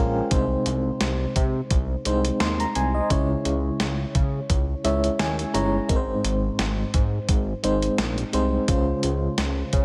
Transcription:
0.00 0.21 A#1 medium
0.00 0.31 G#3 medium
0.00 0.33 C#4 medium
0.00 0.33 F4 medium
0.00 0.22 A#4 medium
0.00 0.32 C5 medium
0.00 0.33 F5 medium
0.00 0.33 G5 medium
0.00 0.33 G#5 medium
0.31 0.56 C2 loud
0.31 1.32 C3 medium
0.31 1.27 G#3 medium
0.31 1.27 C4 medium
0.31 1.28 D#4 medium
0.31 1.28 C5 medium
0.31 kick medium
0.31 closed hi-hat medium
0.66 0.91 C2 loud
0.66 closed hi-hat medium
1.01 1.26 C2 medium
1.01 snare loud
1.01 closed hi-hat medium
1.36 1.61 C3 loud
1.36 kick medium
1.36 closed hi-hat medium
1.71 1.96 C2 loud
1.71 kick medium
1.71 closed hi-hat medium
2.05 2.31 C2 medium
2.05 2.54 G#3 medium
2.05 2.55 C4 medium
2.05 2.55 D#4 medium
2.05 2.55 C5 medium
2.05 closed hi-hat medium
2.25 closed hi-hat medium
2.40 2.66 D#2 medium
2.40 2.59 C6 medium
2.40 snare loud
2.40 closed hi-hat medium
2.60 2.75 A#5 medium
2.60 closed hi-hat soft
2.75 3.01 C2 medium
2.75 2.94 G#5 medium
2.75 closed hi-hat medium
2.94 3.28 D#5 medium
3.10 3.35 C#2 medium
3.10 4.11 C#3 medium
3.10 4.07 G#3 medium
3.10 4.07 C#4 medium
3.10 4.07 E4 medium
3.10 4.07 C#5 medium
3.10 kick medium
3.10 closed hi-hat medium
3.45 3.70 C#2 medium
3.45 closed hi-hat medium
3.80 4.05 C#2 medium
3.80 snare loud
3.80 closed hi-hat medium
4.15 4.40 C#3 medium
4.15 kick medium
4.15 closed hi-hat medium
4.50 4.75 C#2 medium
4.50 kick medium
4.50 closed hi-hat medium
4.84 5.10 C#2 medium
4.84 5.33 G#3 medium
4.84 5.34 C#4 medium
4.84 5.34 E4 medium
4.84 5.34 C#5 medium
4.84 5.17 E5 medium
4.84 closed hi-hat medium
5.04 closed hi-hat medium
5.19 5.45 D#2 medium
5.19 5.52 G#5 medium
5.19 snare loud
5.19 closed hi-hat medium
5.39 closed hi-hat soft
5.54 5.80 G1 medium
5.54 5.79 G#3 medium
5.54 5.79 C#4 medium
5.54 5.79 E4 medium
5.54 5.80 C#5 medium
5.54 5.87 A#5 medium
5.54 closed hi-hat medium
5.89 6.14 G#1 medium
5.89 6.90 G#2 medium
5.89 6.85 G#3 medium
5.89 6.85 C4 medium
5.89 6.85 D#4 medium
5.89 5.96 A#4 medium
5.89 kick medium
5.89 closed hi-hat medium
5.96 6.89 C5 medium
6.24 6.49 G#1 loud
6.24 closed hi-hat medium
6.59 6.84 G#1 loud
6.59 snare loud
6.59 closed hi-hat medium
6.94 7.19 G#2 medium
6.94 kick medium
6.94 closed hi-hat medium
7.29 7.54 G#1 loud
7.29 kick medium
7.29 closed hi-hat medium
7.63 7.89 G#1 medium
7.63 8.12 G#3 medium
7.63 8.13 C4 medium
7.63 8.13 D#4 medium
7.63 8.13 C5 medium
7.63 closed hi-hat medium
7.82 closed hi-hat medium
7.98 8.24 A#1 medium
7.98 snare loud
7.98 closed hi-hat medium
8.18 closed hi-hat soft
8.33 8.59 C2 medium
8.33 8.58 G#3 medium
8.33 8.58 C4 medium
8.33 8.58 D#4 medium
8.33 8.59 C5 medium
8.33 closed hi-hat medium
8.68 8.93 C#2 loud
8.68 9.69 C#3 medium
8.68 9.65 G#3 medium
8.68 9.65 C#4 medium
8.68 9.65 F4 medium
8.68 9.65 C5 medium
8.68 kick medium
8.68 closed hi-hat medium
9.03 9.29 C#2 medium
9.03 closed hi-hat medium
9.38 9.63 C#2 medium
9.38 snare loud
9.38 closed hi-hat medium
9.73 9.85 C#3 medium
9.73 kick medium
9.73 closed hi-hat medium

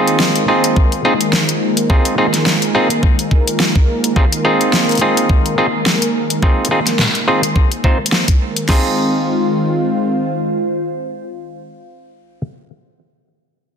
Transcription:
0.00 8.65 D#3 medium
0.00 8.65 G#3 medium
0.00 8.65 A#3 medium
0.00 0.45 C4 medium
0.00 0.45 D#4 medium
0.00 0.45 F4 medium
0.00 8.68 F4 medium
0.00 0.45 G#4 medium
0.00 8.68 A#4 medium
0.00 8.69 C5 loud
0.00 8.72 G#5 medium
0.07 closed hi-hat medium
0.20 snare loud
0.36 closed hi-hat soft
0.48 1.02 C4 medium
0.48 1.02 D#4 medium
0.48 1.02 F4 medium
0.48 1.02 G#4 medium
0.64 closed hi-hat medium
0.76 kick loud
0.92 closed hi-hat soft
1.05 1.13 C4 medium
1.05 1.13 D#4 medium
1.05 1.13 F4 medium
1.05 1.13 G#4 loud
1.21 closed hi-hat medium
1.33 snare loud
1.49 closed hi-hat soft
1.77 closed hi-hat medium
1.90 2.15 C4 medium
1.90 2.15 D#4 medium
1.90 2.15 F4 medium
1.90 2.15 G#4 medium
1.90 kick loud
2.05 closed hi-hat soft
2.18 2.27 C4 medium
2.18 2.27 D#4 medium
2.18 2.27 F4 medium
2.18 2.27 G#4 medium
2.34 snare soft
2.34 closed hi-hat medium
2.46 snare loud
2.62 closed hi-hat soft
2.75 2.88 C4 medium
2.75 2.88 D#4 medium
2.75 2.88 F4 medium
2.75 2.88 G#4 loud
2.90 closed hi-hat medium
3.03 kick medium
3.19 closed hi-hat soft
3.31 kick medium
3.47 closed hi-hat medium
3.60 snare loud
3.75 kick medium
4.04 closed hi-hat medium
4.16 4.25 C4 medium
4.16 4.25 D#4 medium
4.16 4.25 F4 medium
4.16 4.25 G#4 medium
4.16 kick loud
4.32 closed hi-hat soft
4.45 4.98 C4 medium
4.45 4.98 D#4 medium
4.45 4.98 F4 medium
4.45 4.98 G#4 loud
4.61 closed hi-hat medium
4.73 snare loud
4.89 closed hi-hat soft
4.91 closed hi-hat soft
4.95 closed hi-hat soft
4.97 closed hi-hat soft
4.99 5.55 C4 medium
4.99 5.55 D#4 medium
4.99 5.55 F4 medium
4.99 5.55 G#4 medium
4.99 closed hi-hat soft
5.17 closed hi-hat medium
5.29 kick medium
5.46 closed hi-hat soft
5.58 5.66 C4 medium
5.58 5.66 D#4 medium
5.58 5.66 F4 medium
5.58 5.66 G#4 medium
5.86 snare loud
6.02 closed hi-hat soft
6.30 closed hi-hat medium
6.43 6.68 C4 medium
6.43 6.68 D#4 medium
6.43 6.68 F4 medium
6.43 6.68 G#4 medium
6.43 kick loud
6.65 closed hi-hat soft
6.71 6.79 C4 medium
6.71 6.79 D#4 medium
6.71 6.79 F4 medium
6.71 6.79 G#4 medium
6.87 snare soft
6.87 closed hi-hat medium
6.99 snare loud
7.15 closed hi-hat soft
7.28 7.41 C4 medium
7.28 7.41 D#4 medium
7.28 7.41 F4 medium
7.28 7.41 G#4 medium
7.43 closed hi-hat medium
7.56 kick medium
7.72 closed hi-hat soft
7.84 7.98 C4 medium
7.84 7.98 D#4 medium
7.84 7.98 F4 medium
7.84 7.98 C5 medium
7.84 kick medium
8.06 closed hi-hat medium
8.12 snare loud
8.28 kick medium
8.28 closed hi-hat soft
8.56 closed hi-hat medium
8.68 11.71 D#3 medium
8.68 11.71 G#3 medium
8.68 11.71 C4 medium
8.68 12.41 C4 medium
8.68 12.41 D#4 medium
8.68 11.71 F4 medium
8.68 12.41 F4 medium
8.68 12.41 G#4 medium
8.68 kick medium
8.68 snare medium
8.68 crash medium
8.78 11.71 C5 medium
8.86 11.71 F5 medium

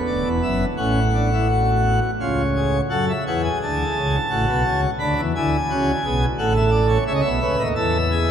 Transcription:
0.00 0.66 B3 medium
0.06 0.22 D1 medium
0.06 0.22 D2 medium
0.06 0.29 D5 medium
0.24 0.39 E1 medium
0.24 0.39 E2 medium
0.42 0.65 F#1 medium
0.42 0.64 F#2 medium
0.42 0.65 E5 medium
0.77 2.00 A1 medium
0.77 2.00 A2 medium
0.77 0.99 C#4 medium
0.77 1.99 F#5 medium
1.14 1.29 D4 medium
1.33 1.47 E4 medium
1.50 2.10 F#4 medium
2.20 2.81 C#2 medium
2.20 2.81 C#3 medium
2.20 2.42 F4 medium
2.20 2.81 C#5 medium
2.56 2.78 G#4 medium
2.90 3.12 F#2 medium
2.90 3.12 F#3 medium
2.90 3.12 A4 medium
2.90 3.05 F#5 medium
3.09 3.24 E5 medium
3.26 3.48 E2 medium
3.26 3.48 E3 medium
3.26 4.16 G#4 medium
3.26 3.41 F#5 medium
3.44 3.59 G#5 medium
3.62 3.84 D2 medium
3.62 3.83 D3 medium
3.62 4.81 A5 medium
3.96 4.18 C#2 medium
3.96 4.18 C#3 medium
4.30 4.45 A1 medium
4.30 4.45 A2 medium
4.30 4.90 F#4 medium
4.48 4.63 B1 medium
4.48 4.63 B2 medium
4.65 4.87 C#2 medium
4.65 4.86 C#3 medium
4.99 5.14 D2 medium
4.99 5.14 D3 medium
4.99 5.21 D4 medium
4.99 5.21 B5 medium
5.18 5.32 E2 medium
5.18 5.33 E3 medium
5.36 5.56 D2 loud
5.36 5.57 D3 medium
5.36 5.56 E4 medium
5.36 6.24 G#5 medium
5.70 5.91 C#2 medium
5.70 5.91 C#3 medium
5.70 5.91 F#4 medium
6.04 6.25 B1 medium
6.04 6.26 B2 medium
6.04 6.26 G#4 medium
6.38 6.98 A1 medium
6.38 6.97 A2 medium
6.38 6.98 A4 medium
6.38 6.53 F#5 medium
6.55 6.70 E5 medium
6.72 6.87 D5 medium
6.89 7.04 C#5 medium
7.07 7.22 C#2 medium
7.07 7.22 C#3 medium
7.07 7.29 C#5 loud
7.07 7.13 E5 medium
7.14 7.21 D#5 medium
7.21 7.39 B1 medium
7.21 7.39 B2 medium
7.21 7.68 E5 medium
7.40 7.56 C#2 medium
7.40 7.56 C#3 medium
7.40 7.62 B4 loud
7.59 7.74 D#2 medium
7.59 7.73 D#3 medium
7.75 8.30 E2 medium
7.75 8.30 E3 medium
7.75 7.97 A4 loud
7.75 8.30 E5 medium
8.11 8.30 G#4 loud

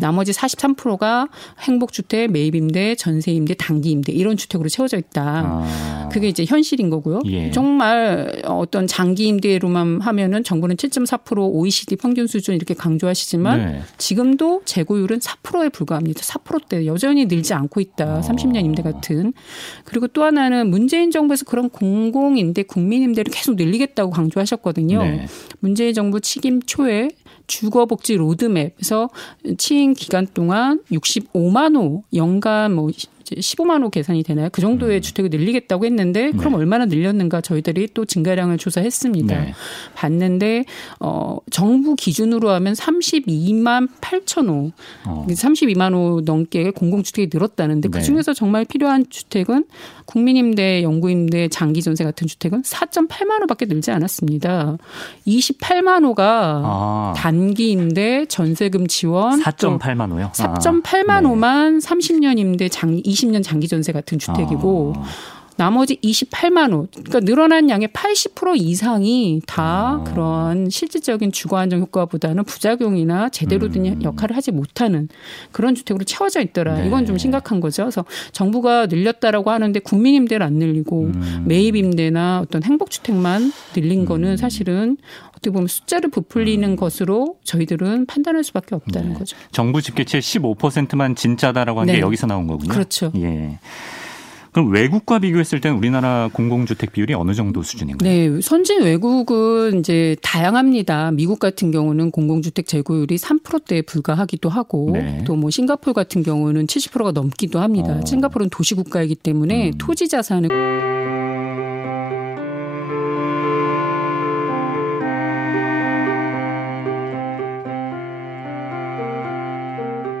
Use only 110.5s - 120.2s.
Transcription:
110.50 112.39 C3 medium
110.50 110.73 C4 medium
110.50 112.10 G4 loud
110.79 111.00 G4 medium
111.05 111.46 C4 medium
111.58 111.78 G4 medium
111.84 112.05 C4 medium
112.11 112.31 G4 medium
112.36 114.98 C3 medium
112.36 115.03 D3 medium
112.36 114.98 F3 medium
112.36 114.98 D4 medium
112.36 112.78 D4 medium
112.36 115.02 F4 loud
112.89 113.10 A4 medium
113.16 113.37 D4 medium
113.43 113.63 A4 medium
113.69 114.10 D4 medium
114.22 114.42 A4 medium
114.48 114.69 C4 medium
114.74 114.95 A4 medium
115.00 117.62 C3 medium
115.00 117.61 C3 medium
115.00 117.62 A#3 medium
115.00 115.42 C4 medium
115.00 117.62 D#4 medium
115.00 117.39 D#4 loud
115.54 115.74 G4 medium
115.80 116.01 C4 medium
116.06 116.27 G4 medium
116.33 116.74 C4 medium
116.86 117.06 G4 medium
117.12 117.33 C4 medium
117.39 117.59 G4 medium
117.65 120.20 C3 medium
117.65 117.86 C4 medium
117.65 120.20 C4 medium
117.91 118.33 F4 medium
118.45 118.65 D4 medium
118.71 118.92 F4 medium
118.98 119.19 A#3 medium
119.24 119.65 F4 medium
119.78 119.98 A#3 medium
120.04 120.20 G4 medium

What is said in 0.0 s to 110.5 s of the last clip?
나머지 43%가 행복주택, 매입임대, 전세임대, 단기임대 이런 주택으로 채워져 있다. 아. 그게 이제 현실인 거고요. 예. 정말 어떤 장기임대로만 하면은 정부는 7.4% OECD 평균 수준 이렇게 강조하시지만 네. 지금도 재고율은 4%에 불과합니다. 4%대 여전히 늘지 않고 있다. 어. 30년 임대 같은. 그리고 또 하나는 문재인 정부에서 그런 공 공공임대, 국민임대를 계속 늘리겠다고 강조하셨거든요. 네. 문재인 정부 취임 초에 주거복지 로드맵에서 취임 기간 동안 65만 호 연간 뭐 15만 호 계산이 되나요? 그 정도의 음. 주택을 늘리겠다고 했는데 그럼 네. 얼마나 늘렸는가 저희들이 또 증가량을 조사했습니다. 네. 봤는데 어 정부 기준으로 하면 32만 8천 호, 어. 32만 호 넘게 공공주택이 늘었다는데 그 네. 중에서 정말 필요한 주택은 국민임대, 영구임대, 장기전세 같은 주택은 4.8만 호밖에 늘지 않았습니다. 28만 호가 아. 단기임대, 전세금 지원 4.8만 호요? 4.8만 아. 호만 30년 임대, 장 20년 장기 전세 같은 주택이고 아. 나머지 28만 호, 그러니까 늘어난 양의 80% 이상이 다 어. 그런 실질적인 주거 안정 효과보다는 부작용이나 제대로 된 음. 역할을 하지 못하는 그런 주택으로 채워져 있더라. 네. 이건 좀 심각한 거죠. 그래서 정부가 늘렸다라고 하는데 국민 임대를 안 늘리고 음. 매입 임대나 어떤 행복 주택만 늘린 음. 거는 사실은 어떻게 보면 숫자를 부풀리는 음. 것으로 저희들은 판단할 수밖에 없다는 네. 거죠. 정부 집계치의 15%만 진짜다라고 한게 네. 여기서 나온 거군요. 그렇죠. 예. 그럼 외국과 비교했을 때는 우리나라 공공주택 비율이 어느 정도 수준인가요? 네, 선진 외국은 이제 다양합니다. 미국 같은 경우는 공공주택 재고율이 3%대에 불과하기도 하고 네. 또뭐 싱가폴 같은 경우는 70%가 넘기도 합니다. 어. 싱가폴은 도시 국가이기 때문에 음. 토지 자산을